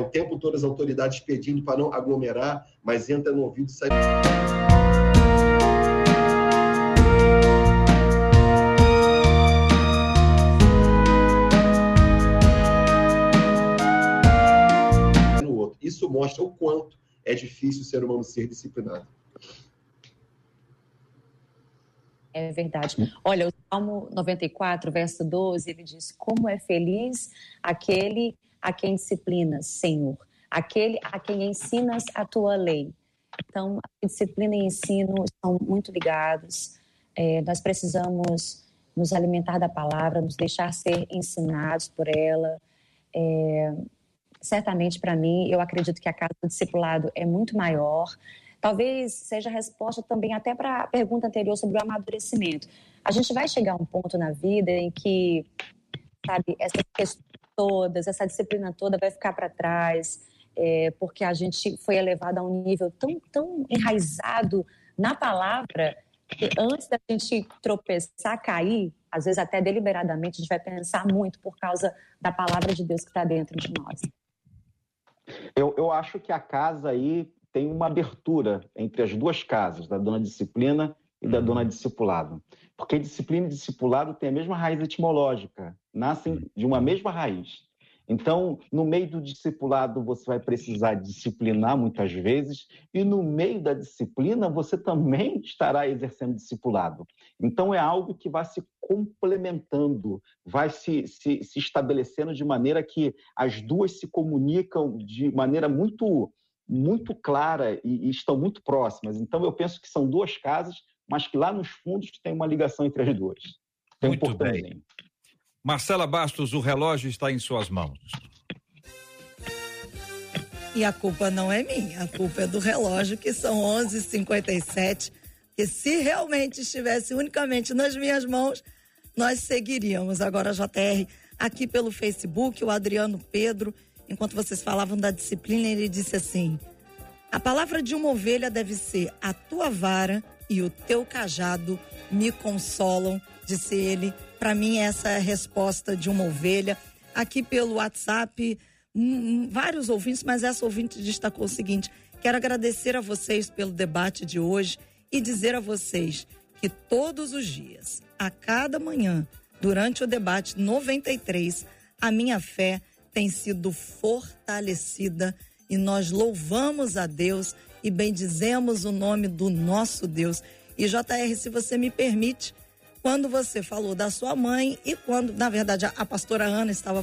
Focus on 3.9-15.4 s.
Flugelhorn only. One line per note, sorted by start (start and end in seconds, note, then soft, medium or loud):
3.90 4.39 D#5 loud
4.72 5.18 B4 medium
5.17 5.64 A#4 loud
5.62 6.98 G#4 loud
6.98 7.84 A#4 loud
7.89 10.11 A#4 medium
10.62 11.54 B4 medium
11.53 12.43 D#5 medium
12.44 13.75 D#5 loud
13.79 14.26 F#5 loud
14.24 14.88 F5 loud
15.15 15.41 F5 medium